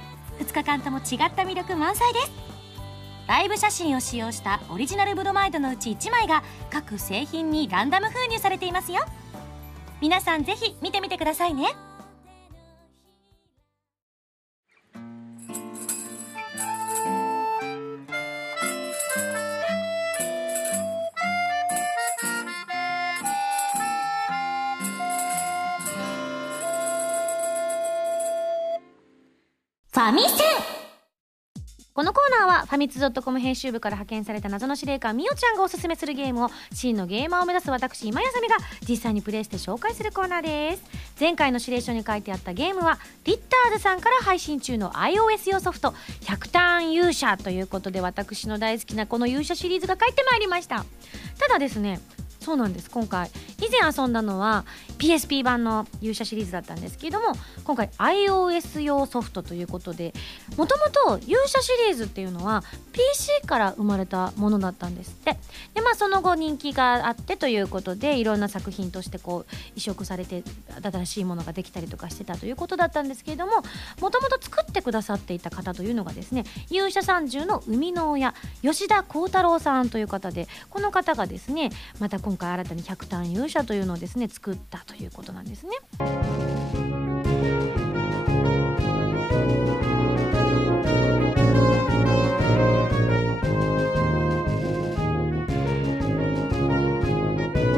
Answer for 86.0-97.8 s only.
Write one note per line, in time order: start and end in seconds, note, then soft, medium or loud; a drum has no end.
86.00 86.15 C#2 medium
86.00 86.68 F3 loud
86.00 87.07 F3 loud
86.00 87.03 G#3 medium
86.00 86.19 C#4 loud
86.00 87.07 C#4 medium
86.00 86.56 F4 loud
86.00 86.68 F4 loud
86.00 86.44 F5 loud
86.05 snare medium
86.21 86.67 C#2 medium
86.21 86.39 C4 loud
86.21 concert bass drum medium
86.21 snare medium
86.39 86.73 C#4 medium
86.71 87.18 C#2 medium
86.71 86.80 C4 medium
86.71 87.05 G#4 medium
86.71 87.04 G#5 medium
86.71 concert bass drum medium
86.71 snare medium
86.91 87.22 C#4 medium
87.06 87.24 F#4 medium
87.06 87.23 F#4 medium
87.06 87.12 F#5 medium
87.24 87.67 C#2 loud
87.24 89.27 F3 loud
87.24 89.27 G#3 loud
87.24 87.40 F4 loud
87.24 87.32 F4 loud
87.24 87.76 G#4 loud
87.24 87.40 F5 loud
87.24 concert bass drum loud
87.24 snare medium
87.24 crash medium
87.41 87.47 F3 medium
87.41 87.47 G#3 medium
87.41 87.47 C#4 medium
87.41 87.73 A#4 loud
87.41 87.75 A#5 medium
87.41 snare medium
87.59 87.65 F3 medium
87.59 87.65 G#3 medium
87.59 87.65 C#4 medium
87.59 snare medium
87.74 88.19 G#1 medium
87.74 89.29 F4 medium
87.74 87.93 G#4 loud
87.74 87.84 G#4 medium
87.74 87.92 G#5 medium
87.74 concert bass drum medium
87.74 snare medium
87.93 87.99 F3 medium
87.93 87.99 G#3 medium
87.93 87.99 C#4 medium
87.93 88.25 A#4 medium
87.93 88.25 A#4 loud
87.93 88.25 A#5 medium
88.10 88.16 F3 medium
88.10 88.16 G#3 medium
88.10 88.17 C#4 medium
88.10 snare medium
88.25 88.70 C#2 loud
88.25 88.44 G#4 loud
88.25 88.42 G#5 loud
88.25 concert bass drum loud
88.25 snare medium
88.43 88.50 F3 medium
88.43 88.50 G#3 medium
88.43 88.50 C#4 medium
88.43 88.78 A#4 medium
88.43 88.76 A#4 loud
88.43 88.76 A#5 loud
88.61 88.67 F3 medium
88.61 88.67 G#3 medium
88.61 88.67 C#4 medium
88.77 89.22 G#1 loud
88.77 89.12 G#4 loud
88.77 89.11 G#4 loud
88.77 89.10 G#5 loud
88.77 concert bass drum medium
88.77 snare medium
88.95 89.01 F3 medium
88.95 89.01 G#3 medium
88.95 89.01 C#4 medium
89.11 89.19 F3 medium
89.11 89.18 G#3 medium
89.11 89.18 C#4 medium
89.11 89.29 A#4 loud
89.11 89.30 A#4 loud
89.11 89.29 A#5 loud
89.29 89.73 B1 loud
89.29 91.33 F3 loud
89.29 91.33 C#4 loud
89.29 89.46 D#4 loud
89.29 89.77 B4 loud
89.29 89.81 B4 loud
89.29 89.82 B5 loud
89.29 concert bass drum loud
89.29 snare medium
89.29 crash soft
89.46 89.53 F3 medium
89.46 89.53 G#3 medium
89.46 89.65 C#4 loud
89.46 89.53 C#4 medium
89.46 snare medium
89.63 89.71 F3 medium
89.63 89.70 G#3 medium
89.63 89.82 A#3 medium
89.63 89.71 C#4 medium
89.63 snare medium
89.80 90.25 B1 loud
89.80 90.32 B3 medium
89.80 90.13 G#4 loud
89.80 90.16 G#4 loud
89.80 90.16 G#5 loud
89.80 concert bass drum medium
89.80 snare medium
89.99 90.05 F3 medium
89.99 90.05 G#3 medium
89.99 90.05 C#4 medium
90.15 90.22 F3 medium
90.15 90.22 G#3 medium
90.15 90.22 C#4 medium
90.15 90.32 F#4 loud
90.15 90.33 F#4 loud
90.15 90.33 F#5 loud
90.15 snare medium
90.33 90.76 B1 loud
90.33 90.41 D#4 loud
90.33 90.84 G#4 loud
90.33 90.70 G#4 loud
90.33 90.81 G#5 loud
90.33 concert bass drum loud
90.33 snare medium
90.50 90.57 F3 medium
90.50 90.57 G#3 medium
90.50 90.66 C#4 loud
90.50 90.56 C#4 medium
90.67 90.74 F3 medium
90.67 90.74 G#3 medium
90.67 90.74 C#4 loud
90.67 90.83 F4 loud
90.83 91.28 B1 loud
90.83 91.32 D#4 loud
90.83 91.16 A#4 loud
90.83 91.17 A#5 loud
90.83 concert bass drum medium
90.83 snare medium
91.02 91.08 F3 medium
91.02 91.08 G#3 loud
91.02 91.08 C#4 loud
91.19 91.25 F3 loud
91.19 91.25 G#3 loud
91.19 91.25 C#4 medium
91.19 91.36 G#4 loud
91.19 91.35 G#4 loud
91.19 91.26 G#5 loud
91.34 91.79 A#1 loud
91.34 93.25 F#3 loud
91.34 92.35 C#4 loud
91.34 91.84 C#4 loud
91.34 91.42 F#4 loud
91.34 91.52 F#4 loud
91.34 91.42 F#5 loud
91.34 concert bass drum loud
91.34 snare loud
91.34 crash soft
91.53 91.60 F#3 loud
91.53 91.60 C#4 loud
91.53 91.85 C5 loud
91.53 91.85 C6 loud
91.53 snare medium
91.71 91.77 F#3 loud
91.71 91.77 C#4 loud
91.71 snare medium
91.87 92.28 A#1 loud
91.87 92.41 C#4 loud
91.87 92.05 A#4 loud
91.87 91.94 A#5 loud
91.87 concert bass drum medium
91.87 snare medium
92.05 92.12 F#3 medium
92.05 92.11 C#4 loud
92.05 92.37 C5 loud
92.05 92.40 C5 loud
92.05 92.37 C6 loud
92.22 92.29 F#3 loud
92.22 92.29 C#4 medium
92.22 snare medium
92.38 92.83 A#1 loud
92.38 92.90 D#4 loud
92.38 93.25 D#4 loud
92.38 92.46 A#4 loud
92.38 92.56 A#4 loud
92.38 92.56 A#5 loud
92.38 concert bass drum loud
92.38 snare medium
92.56 92.63 D#3 medium
92.56 92.63 F#3 medium
92.56 92.63 C#4 medium
92.56 92.91 C5 loud
92.56 92.89 C5 loud
92.56 92.91 C6 loud
92.74 92.80 D#3 medium
92.74 92.80 F#3 medium
92.74 92.80 C#4 medium
92.91 93.34 A#1 loud
92.91 93.43 A#3 medium
92.91 93.08 C#5 loud
92.91 93.07 C#5 loud
92.91 93.07 C#6 loud
92.91 concert bass drum medium
92.91 snare medium
93.07 93.14 D#3 medium
93.07 93.14 F#3 medium
93.07 93.14 C#4 medium
93.07 93.40 A#4 loud
93.07 93.42 A#4 loud
93.07 93.39 A#5 loud
93.25 93.32 D#3 medium
93.25 93.32 F#3 medium
93.25 93.32 C#4 medium
93.42 93.85 G#1 loud
93.42 95.27 G#3 loud
93.42 93.79 C4 medium
93.42 95.27 D#4 loud
93.42 94.93 C5 loud
93.42 94.67 C6 loud
93.42 concert bass drum loud
93.42 snare medium
93.42 crash soft
93.60 93.66 D#3 medium
93.60 93.66 G#3 medium
93.60 93.66 C4 medium
93.60 snare medium
93.77 93.83 D#3 medium
93.77 93.83 G#3 medium
93.77 93.83 C4 medium
93.77 snare medium
93.93 94.37 D#2 medium
93.93 94.12 C4 loud
93.93 concert bass drum medium
93.93 snare medium
94.10 94.17 D#3 medium
94.10 94.17 G#3 medium
94.10 94.17 C4 medium
94.10 94.46 F4 loud
94.29 94.35 D#3 medium
94.29 94.35 G#3 medium
94.29 94.35 C4 medium
94.29 snare medium
94.45 94.88 G#1 medium
94.45 94.63 D#4 medium
94.45 concert bass drum medium
94.45 snare medium
94.62 94.69 D#3 medium
94.62 94.69 G#3 medium
94.62 94.69 C4 medium
94.62 94.97 F4 loud
94.79 94.86 D#3 medium
94.79 94.86 G#3 medium
94.79 94.86 C4 medium
94.95 95.40 D#2 medium
94.95 95.14 D#4 medium
94.95 95.28 G#4 loud
94.95 95.29 G#4 medium
94.95 95.29 G#5 medium
94.95 concert bass drum medium
94.95 snare medium
95.14 95.20 D#3 medium
95.14 95.20 G#3 medium
95.14 95.20 C4 medium
95.14 95.46 F4 medium
95.30 95.38 D#3 medium
95.30 95.38 G#3 medium
95.30 95.38 C4 medium
95.30 95.46 F#4 medium
95.30 95.47 F#4 medium
95.30 95.47 F#5 medium
95.47 95.91 C#2 medium
95.47 97.51 G#3 medium
95.47 96.48 C#4 loud
95.47 97.51 C#4 medium
95.47 95.65 F4 loud
95.47 95.66 F4 medium
95.47 95.64 F5 loud
95.47 concert bass drum medium
95.47 snare medium
95.47 crash medium
95.65 95.72 F3 medium
95.65 95.72 G#3 medium
95.65 95.72 C#4 medium
95.65 95.97 A#4 loud
95.65 96.00 A#4 loud
95.65 95.97 A#5 medium
95.65 snare medium
95.83 95.89 F3 medium
95.83 95.89 G#3 medium
95.83 95.89 C#4 medium
95.83 snare medium
96.00 96.43 G#1 medium
96.00 96.16 G#4 medium
96.00 96.17 G#4 loud
96.00 96.17 G#5 loud
96.00 concert bass drum medium
96.00 snare medium
96.17 96.24 F3 medium
96.17 96.23 G#3 medium
96.17 96.24 C#4 medium
96.17 96.52 A#4 loud
96.17 96.49 A#4 loud
96.17 96.49 A#5 loud
96.34 96.41 F3 medium
96.34 96.41 G#3 medium
96.34 96.41 C#4 medium
96.34 snare medium
96.51 96.95 C#2 loud
96.51 97.51 F4 loud
96.51 96.60 G#4 loud
96.51 96.68 G#4 loud
96.51 96.69 G#5 loud
96.51 concert bass drum loud
96.51 snare loud
96.68 96.75 F3 medium
96.68 96.75 G#3 medium
96.68 96.75 C#4 medium
96.68 97.00 A#4 loud
96.68 97.01 A#4 loud
96.68 97.01 A#5 loud
96.86 96.93 F3 medium
96.86 96.93 G#3 medium
96.86 96.92 C#4 medium
97.03 97.46 G#1 medium
97.03 97.35 G#4 loud
97.03 97.37 G#4 loud
97.03 97.36 G#5 loud
97.03 concert bass drum medium
97.03 snare medium
97.21 97.27 F3 medium
97.21 97.27 G#3 medium
97.21 97.27 C#4 medium
97.37 97.44 F3 medium
97.37 97.44 G#3 medium
97.37 97.44 C#4 medium
97.37 97.45 A#4 loud
97.37 97.53 A#4 loud
97.37 97.55 A#5 loud
97.53 97.78 B1 loud
97.53 97.78 F3 loud
97.53 97.78 C#4 loud
97.53 97.62 D#4 loud
97.53 97.78 B4 loud
97.53 97.78 B5 loud
97.53 concert bass drum loud
97.53 snare medium
97.53 crash soft
97.72 97.78 F3 medium
97.72 97.78 G#3 medium
97.72 97.78 C#4 medium
97.72 97.78 C#4 loud
97.72 snare medium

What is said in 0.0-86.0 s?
2日間とも違った魅力満載です。ライブ写真を使用したオリジナルブロマイドのうち1枚が各製品にランダム封入されていますよ。皆さんぜひ見てみてくださいね。ァミセン。このコーナーはファミツドットコム編集部から派遣された謎の司令官みおちゃんがおすすめするゲームを真のゲーマーを目指す私今やさみが実際にプレイして紹介するコーナーです。前回の指令書に書いてあったゲームはリッターズさんから配信中の iOS 用ソフト 100ターン勇者ということで私の大好きなこの勇者シリーズが書いてまいりました。ただですねそうなんです。今回以前遊んだのは PSP 版の勇者シリーズだったんですけれども今回 iOS 用ソフトということで もともと勇者シリーズっていうのは PC から生まれたものだったんですって。でまあその後人気があってということでいろんな作品としてこう移植されて新しいものができたりとかしてたということだったんですけれども もともと作ってくださっていた方というのがですね勇者三十の生みの親吉田幸太郎さんという方でこの方がですねまた今回新たに100単勇者というのをですね作ったということなんですね